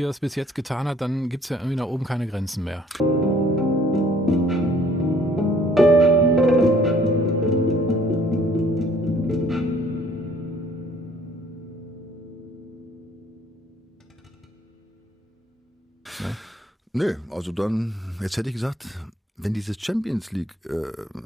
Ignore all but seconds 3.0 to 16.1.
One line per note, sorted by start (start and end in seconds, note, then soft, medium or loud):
3.00 4.23 D#2 medium
3.00 3.89 C3 soft
3.00 4.24 D#3 soft
3.00 5.74 D#4 medium
3.00 5.74 G4 medium
3.00 4.30 A#4 medium
3.00 5.74 C5 medium
3.23 3.92 G3 medium
3.58 4.26 C4 medium
3.93 4.27 G3 medium
4.28 5.74 F2 medium
4.63 5.74 C3 medium
5.00 5.76 D#3 soft
5.38 5.77 G#3 medium
5.77 6.59 E2 medium
5.77 6.58 G#4 medium
5.77 6.42 D5 loud
6.20 6.60 B2 medium
6.38 6.44 C5 medium
6.43 6.50 B4 medium
6.48 6.57 C5 medium
6.58 7.02 A2 soft
6.58 7.46 C5 medium
6.62 7.85 E4 soft
6.83 7.24 E3 soft
7.03 7.44 A2 soft
7.25 7.66 E3 soft
7.42 7.87 A2 soft
7.42 8.75 C4 soft
7.42 8.73 A4 soft
7.67 8.08 E3 soft
7.89 8.30 A2 soft
8.10 8.53 E3 soft
8.31 8.77 A2 soft
8.55 9.02 E3 soft
8.79 9.27 A2 soft
9.04 13.97 A1 soft
9.04 9.28 E3 soft
9.15 14.05 E2 soft
9.24 14.13 C3 soft
9.29 14.22 E3 soft
9.29 14.19 A4 soft
9.41 14.30 A3 soft
9.49 14.38 B3 soft